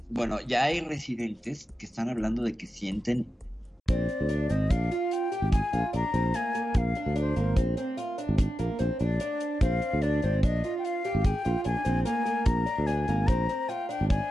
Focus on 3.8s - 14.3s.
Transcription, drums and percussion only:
3.88 kick, closed hi-hat
4.09 closed hi-hat
4.29 closed hi-hat
4.49 closed hi-hat
4.70 kick, closed hi-hat
4.92 closed hi-hat
5.11 closed hi-hat
5.32 closed hi-hat
5.52 kick, closed hi-hat
5.73 closed hi-hat
5.94 closed hi-hat
6.14 closed hi-hat
6.34 closed hi-hat
6.55 closed hi-hat
6.74 kick, closed hi-hat
6.95 closed hi-hat
7.16 closed hi-hat
7.36 closed hi-hat
7.56 kick, closed hi-hat
7.77 closed hi-hat
7.98 closed hi-hat
8.18 closed hi-hat
8.38 kick, closed hi-hat
8.59 closed hi-hat
8.79 closed hi-hat
8.99 closed hi-hat
9.20 closed hi-hat
9.40 closed hi-hat
9.61 kick, closed hi-hat
9.82 closed hi-hat
10.02 closed hi-hat
10.22 closed hi-hat
10.43 kick, closed hi-hat
10.64 closed hi-hat
10.85 closed hi-hat
11.04 closed hi-hat
11.24 kick, closed hi-hat
11.45 closed hi-hat
11.64 closed hi-hat
11.85 closed hi-hat
12.05 closed hi-hat
12.26 closed hi-hat
12.46 kick, closed hi-hat
12.67 closed hi-hat
12.87 closed hi-hat
13.08 closed hi-hat
13.28 kick, closed hi-hat
13.49 closed hi-hat
13.69 closed hi-hat
13.90 closed hi-hat
14.10 kick, closed hi-hat

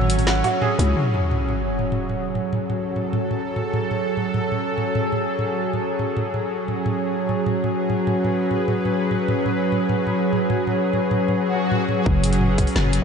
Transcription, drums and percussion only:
0.01 mid tom
0.10 closed hi-hat
0.19 mid tom, open hi-hat
0.27 snare
0.44 mid tom, open hi-hat
0.62 mid tom
0.79 closed hi-hat, mid tom
1.14 mid tom
1.31 mid tom
1.49 mid tom
1.79 mid tom
1.92 mid tom
2.09 mid tom
2.35 mid tom
2.53 mid tom
2.70 mid tom
2.96 mid tom
3.13 mid tom
3.31 mid tom
3.56 mid tom
3.74 mid tom
3.91 mid tom
4.17 mid tom
4.34 mid tom
4.52 mid tom
4.78 mid tom
4.95 mid tom
5.12 mid tom
5.39 mid tom
5.74 mid tom
5.99 mid tom
6.17 mid tom
6.34 mid tom
6.68 mid tom
6.86 mid tom
7.29 mid tom
7.46 mid tom
7.64 mid tom
7.90 mid tom
8.07 mid tom
8.25 mid tom
8.51 mid tom
8.68 mid tom
8.85 mid tom
9.11 mid tom
9.28 mid tom
9.46 mid tom
9.72 mid tom
9.89 mid tom
10.07 mid tom
10.33 mid tom
10.50 mid tom
10.67 mid tom
10.93 mid tom
11.11 mid tom
11.28 mid tom
11.72 mid tom
11.89 mid tom
12.06 kick
12.24 closed hi-hat, mid tom
12.33 closed hi-hat
12.41 mid tom
12.58 kick, closed hi-hat, mid tom
12.67 open hi-hat
12.76 snare
12.85 mid tom
12.93 closed hi-hat

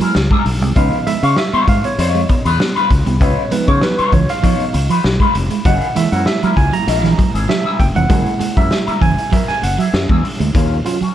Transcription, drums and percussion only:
0.01 closed hi-hat
0.15 snare
0.31 kick
0.46 open hi-hat
0.62 closed hi-hat
0.76 kick, closed hi-hat
0.92 closed hi-hat
1.07 closed hi-hat
1.23 closed hi-hat
1.36 snare
1.53 closed hi-hat
1.68 kick, closed hi-hat
1.84 closed hi-hat
1.99 closed hi-hat
2.15 closed hi-hat
2.29 kick, closed hi-hat
2.45 closed hi-hat
2.60 snare
2.76 closed hi-hat
2.90 kick, closed hi-hat
3.07 closed hi-hat
3.21 kick, closed hi-hat
3.52 closed hi-hat
3.68 kick, closed hi-hat
3.81 snare
3.98 closed hi-hat
4.12 kick, closed hi-hat
4.29 snare, closed hi-hat
4.44 kick, closed hi-hat
4.60 closed hi-hat
4.74 closed hi-hat
4.90 closed hi-hat
5.04 snare
5.20 kick, closed hi-hat
5.35 closed hi-hat
5.50 closed hi-hat
5.65 kick, closed hi-hat
5.81 closed hi-hat
5.96 closed hi-hat
6.13 closed hi-hat
6.26 snare
6.43 closed hi-hat
6.57 kick, closed hi-hat
6.73 closed hi-hat
6.88 closed hi-hat
7.04 snare, closed hi-hat
7.19 kick, closed hi-hat
7.35 closed hi-hat
7.49 snare
7.80 kick, closed hi-hat
7.96 closed hi-hat
8.10 kick, closed hi-hat
8.26 closed hi-hat
8.41 closed hi-hat
8.57 kick, closed hi-hat
8.71 snare
8.88 closed hi-hat
9.02 kick, closed hi-hat
9.18 closed hi-hat
9.33 kick, closed hi-hat
9.49 snare, closed hi-hat
9.63 closed hi-hat
9.80 closed hi-hat
9.94 snare
10.09 kick
10.25 open hi-hat
10.41 closed hi-hat
10.55 kick, closed hi-hat
10.86 closed hi-hat
11.02 closed hi-hat

